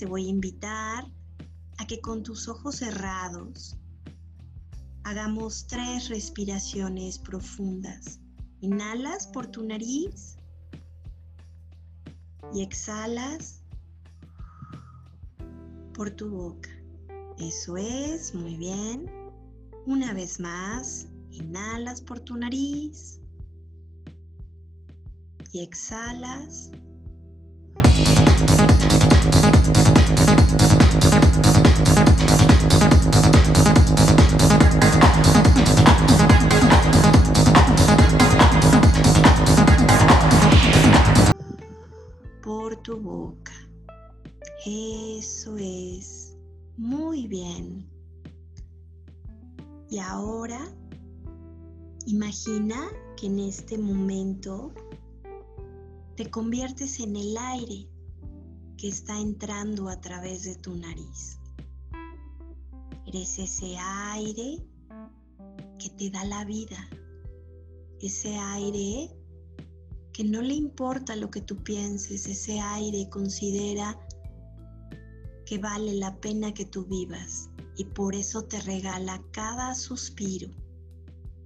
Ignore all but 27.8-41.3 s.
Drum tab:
CC |x---------------|----------------|----------------|----------------|
HH |xxoxxxoxxxoxxxox|xxoxxxoxxxoxxxox|xxoxxxoxxxoxxxox|xxoxxxoxxxoxxxox|
TB |x-xxx-xxx-xxx-xx|x-xxx-xxx-xxx-xx|x-xxx-xxx-xxx-xx|x-xxx-xxxxxxx-xx|
CP |----------------|----------------|----------------|----------------|
SD |----o----o--o---|----o-------o---|----o----o--o---|----o-------o---|
T2 |----------------|----------------|----------------|----------------|
BD |o---o---o---o---|o---o---o---o---|o---o---o---o---|o---o---o---o---|

CC |----------------|----------------|----------------|----------------|
HH |xxoxxxoxxxoxxxox|xxoxxxoxxxoxxxox|xxoxxxoxxxoxxxox|xxoxxxoxxxoxxxox|
TB |x-xxx-xxx-xxx-xx|x-xxx-xxx-xxx-xx|x-xxx-xxx-xxx-xx|xxxxxxxxx-xxxxxx|
CP |----x-------x---|----x-------x---|----x-------x---|---xx-------x---|
SD |----o----o--o---|----o-------o---|----o----o--o---|----o-----o-o---|
T2 |--o-o--o-o--o-o-|-o-o--o-o--o-o--|o-o--o-o--o-o--o|-o--o-o--o-o--o-|
BD |o---o---o---o---|o---o---o---o---|o---o---o---o---|o---o---o---o---|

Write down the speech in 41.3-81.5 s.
por tu boca. Eso es, muy bien. Y ahora, imagina que en este momento te conviertes en el aire que está entrando a través de tu nariz. Eres ese aire que te da la vida, ese aire que no le importa lo que tú pienses, ese aire considera que vale la pena que tú vivas y por eso te regala cada suspiro.